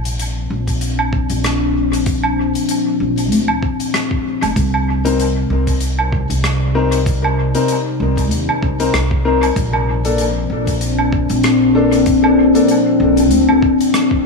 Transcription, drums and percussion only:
0.05 closed hi-hat
0.19 closed hi-hat
0.68 kick, closed hi-hat
0.81 closed hi-hat
0.99 low woodblock
1.13 kick
1.30 closed hi-hat
1.44 cross-stick, closed hi-hat
1.93 closed hi-hat
2.06 kick, closed hi-hat
2.23 low woodblock
2.55 closed hi-hat
2.69 closed hi-hat
3.18 closed hi-hat
3.32 closed hi-hat
3.48 low woodblock
3.63 kick
3.80 closed hi-hat
3.94 cross-stick, closed hi-hat
4.11 kick
4.42 closed hi-hat, low woodblock
4.56 kick, closed hi-hat
4.74 low woodblock
5.05 closed hi-hat
5.20 closed hi-hat
5.67 kick, closed hi-hat
5.80 closed hi-hat
5.99 low woodblock
6.12 kick
6.30 closed hi-hat
6.44 cross-stick, closed hi-hat
6.92 closed hi-hat
7.06 kick, closed hi-hat
7.24 low woodblock
7.55 closed hi-hat
7.68 closed hi-hat
8.17 kick, closed hi-hat
8.31 closed hi-hat
8.49 low woodblock
8.63 kick
8.80 closed hi-hat
8.94 cross-stick, closed hi-hat
9.11 kick
9.43 closed hi-hat, low woodblock
9.56 kick, closed hi-hat
9.73 low woodblock
10.05 closed hi-hat
10.18 closed hi-hat
10.67 kick, closed hi-hat
10.81 closed hi-hat
10.99 low woodblock
11.13 kick
11.29 closed hi-hat
11.43 cross-stick, closed hi-hat
11.92 closed hi-hat
12.06 kick, closed hi-hat
12.24 low woodblock
12.55 closed hi-hat
12.68 closed hi-hat
13.17 closed hi-hat
13.31 closed hi-hat
13.49 low woodblock
13.62 kick
13.81 closed hi-hat
13.94 cross-stick, closed hi-hat
14.11 kick

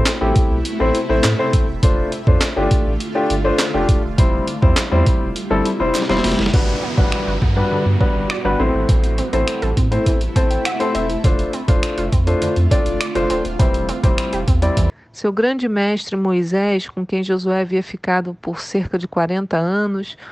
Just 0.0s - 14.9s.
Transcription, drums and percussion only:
0.05 snare, clap, closed hi-hat
0.36 kick, closed hi-hat
0.65 closed hi-hat
0.95 closed hi-hat
1.23 snare, clap, closed hi-hat
1.53 kick, closed hi-hat
1.83 kick, closed hi-hat
2.12 closed hi-hat
2.27 kick
2.41 snare, clap, closed hi-hat
2.71 kick, closed hi-hat
3.00 closed hi-hat
3.30 closed hi-hat
3.58 snare, clap, closed hi-hat
3.89 kick, closed hi-hat
4.18 kick, closed hi-hat
4.47 closed hi-hat
4.62 kick
4.76 snare, clap, closed hi-hat
5.06 kick, closed hi-hat
5.36 closed hi-hat
5.65 closed hi-hat
5.95 snare, clap, closed hi-hat
6.02 snare
6.10 snare
6.17 snare
6.24 snare, open hi-hat
6.32 snare
6.39 snare
6.46 snare
6.54 kick, crash
6.98 kick
7.12 finger snap
7.42 kick
8.01 kick
8.30 finger snap
8.89 kick, closed hi-hat
9.04 closed hi-hat
9.18 closed hi-hat
9.33 closed hi-hat
9.48 finger snap, closed hi-hat
9.62 closed hi-hat
9.77 kick, closed hi-hat
9.92 closed hi-hat
10.06 kick, closed hi-hat
10.21 closed hi-hat
10.36 kick, closed hi-hat
10.51 closed hi-hat
10.65 finger snap, closed hi-hat
10.80 closed hi-hat
10.95 closed hi-hat
11.10 closed hi-hat
11.24 kick, closed hi-hat
11.39 closed hi-hat
11.53 closed hi-hat
11.68 kick, closed hi-hat
11.83 finger snap, closed hi-hat
11.98 closed hi-hat
12.12 kick, closed hi-hat
12.27 closed hi-hat
12.42 closed hi-hat
12.56 closed hi-hat
12.71 kick, closed hi-hat
12.86 closed hi-hat
13.01 finger snap, closed hi-hat
13.15 closed hi-hat
13.30 closed hi-hat
13.45 closed hi-hat
13.60 kick, closed hi-hat
13.74 closed hi-hat
13.89 closed hi-hat
14.04 kick, closed hi-hat
14.18 finger snap, closed hi-hat
14.33 closed hi-hat
14.48 kick, closed hi-hat
14.62 closed hi-hat
14.77 kick, closed hi-hat

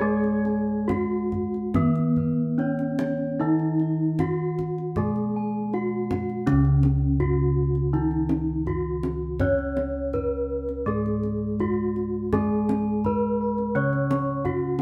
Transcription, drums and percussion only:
0.24 kendang slap
0.45 kendang slap
0.89 kendang slap, kendang high, kendang low
1.32 kendang slap, kendang low
1.54 kendang slap
1.74 kendang high, kendang low
1.95 kendang slap
2.16 kendang low
2.59 kendang slap
2.79 kendang slap
2.99 kendang slap, kendang high
3.59 kendang slap
3.80 kendang slap
4.19 kendang slap, kendang high, kendang low
4.59 kendang slap, kendang low
4.78 kendang slap
4.96 kendang low
5.16 kendang slap
5.73 kendang slap
6.11 kendang slap, kendang high, kendang low
6.29 kendang slap
6.47 kendang high, kendang low
6.65 kendang slap
6.83 kendang slap, kendang high
7.20 kendang slap, kendang low
7.75 kendang slap
7.94 kendang slap
8.11 kendang slap
8.29 kendang slap, kendang high
8.67 kendang low
9.03 kendang slap, kendang high
9.40 kendang high, kendang low
9.59 kendang slap
9.77 kendang slap, kendang high
10.13 kendang slap, kendang low
10.69 kendang slap
10.88 kendang slap
11.06 kendang slap
11.23 kendang slap
11.60 kendang low
11.96 kendang slap
12.33 kendang high, kendang low
12.69 kendang slap, kendang high
13.04 kendang slap, kendang low
13.58 kendang slap
13.76 kendang slap
13.93 kendang slap
14.11 kendang slap, kendang high
14.45 kendang low

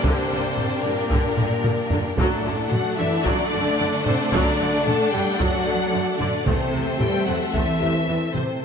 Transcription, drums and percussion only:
0.04 taiko
0.57 taiko low-mid
1.11 taiko
1.37 taiko low-mid
1.64 taiko low-mid
1.91 taiko low
2.18 taiko
2.72 taiko low-mid
3.26 taiko
4.06 taiko low-mid
4.33 taiko
4.87 taiko low-mid
5.40 taiko
6.20 taiko low-mid
6.47 taiko
7.00 taiko low-mid
7.54 taiko
8.34 taiko low-mid

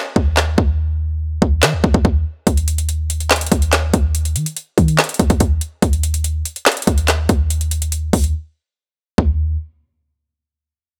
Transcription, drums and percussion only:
0.16 kick
0.37 snare, clap
0.58 kick
1.42 kick
1.63 snare, clap
1.84 kick
1.94 kick
2.05 kick
2.47 kick, closed hi-hat
2.57 closed hi-hat
2.68 closed hi-hat
2.78 closed hi-hat
2.89 closed hi-hat
3.10 closed hi-hat
3.20 closed hi-hat
3.31 snare, clap, closed hi-hat
3.36 closed hi-hat
3.41 closed hi-hat
3.47 closed hi-hat
3.52 kick, closed hi-hat
3.62 closed hi-hat
3.73 snare, clap, closed hi-hat
3.94 kick, closed hi-hat
4.15 closed hi-hat
4.25 closed hi-hat
4.36 closed hi-hat
4.46 closed hi-hat
4.57 closed hi-hat
4.78 kick, closed hi-hat
4.88 closed hi-hat
4.99 snare, clap, closed hi-hat
5.04 closed hi-hat
5.09 closed hi-hat
5.14 closed hi-hat
5.19 kick, closed hi-hat
5.30 kick, closed hi-hat
5.40 kick, closed hi-hat
5.61 closed hi-hat
5.82 kick, closed hi-hat
5.93 closed hi-hat
6.03 closed hi-hat
6.14 closed hi-hat
6.24 closed hi-hat
6.45 closed hi-hat
6.56 closed hi-hat
6.66 snare, clap, closed hi-hat
6.72 closed hi-hat
6.77 closed hi-hat
6.82 closed hi-hat
6.87 kick, closed hi-hat
6.98 closed hi-hat
7.08 snare, clap, closed hi-hat
7.29 kick, closed hi-hat
7.50 closed hi-hat
7.61 closed hi-hat
7.71 closed hi-hat
7.82 closed hi-hat
7.92 closed hi-hat
8.13 kick, open hi-hat
8.24 closed hi-hat
9.18 kick, floor tom

